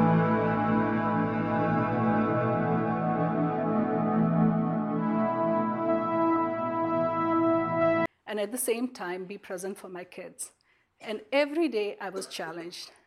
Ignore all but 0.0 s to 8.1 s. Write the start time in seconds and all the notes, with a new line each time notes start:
Already playing: A1 A2 B2 E3 A3 D4
4.91 A1 A2 B2 E4 E5
5.85 E3
6.62 A3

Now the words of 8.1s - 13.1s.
and at the same time be present for my kids. And every day I was challenged.